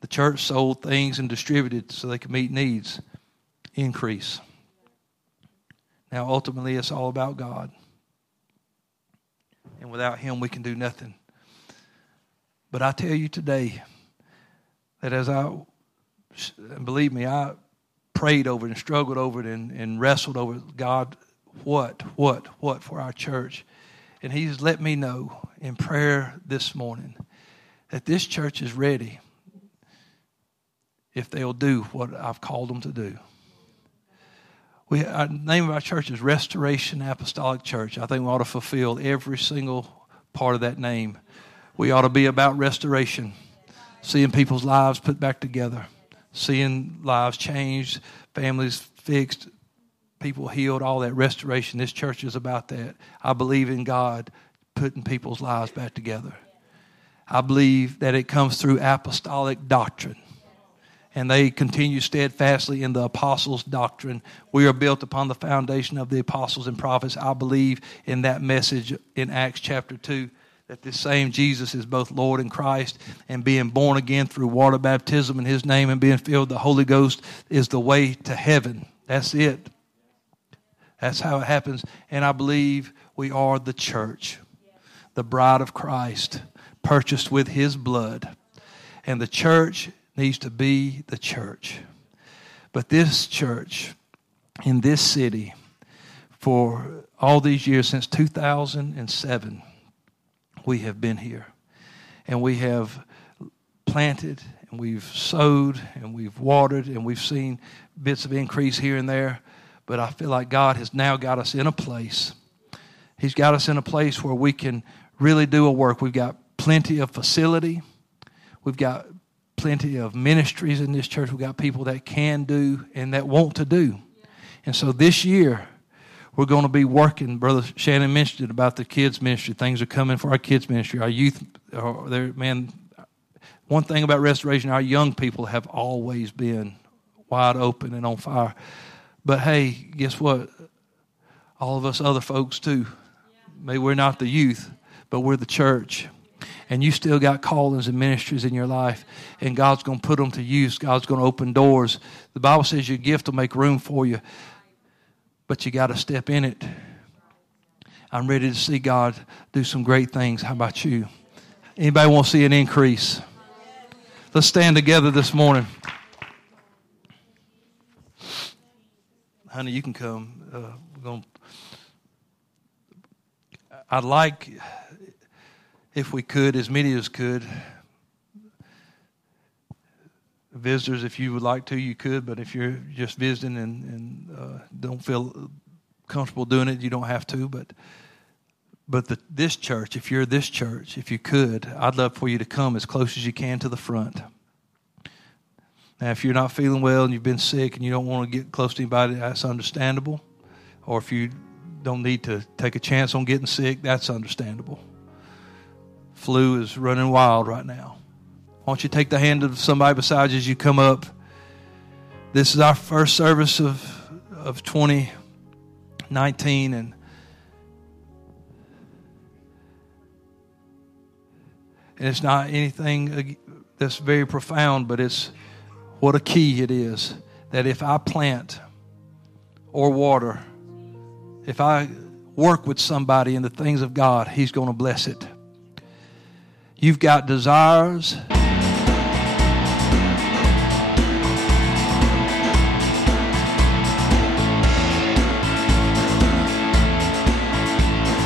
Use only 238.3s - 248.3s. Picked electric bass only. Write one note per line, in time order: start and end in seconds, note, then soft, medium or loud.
238.35 238.45 B1 loud
238.50 238.69 F#2 medium
239.14 239.24 B1 loud
239.40 239.70 B1 loud
239.80 239.90 B1 medium
239.92 240.12 F#2 loud
240.45 240.55 B1 loud
240.58 240.78 B1 medium
241.24 241.34 B1 loud
241.49 241.80 B1 loud
241.91 242.00 B1 loud
242.02 242.22 B1 loud
242.54 242.65 B1 loud
242.69 242.88 B1 medium
243.34 243.44 B1 loud
243.59 243.89 B1 loud
243.99 244.09 B1 medium
244.12 244.22 G#1 loud
244.38 244.68 A1 medium
244.77 244.97 E2 medium
245.43 245.53 A1 loud
245.70 245.99 A1 loud
246.10 246.19 A1 medium
246.21 246.41 E2 loud
246.74 246.84 A1 loud
246.88 247.07 E2 medium
247.54 247.63 A1 loud
247.79 248.09 A1 loud
248.19 248.26 A1 medium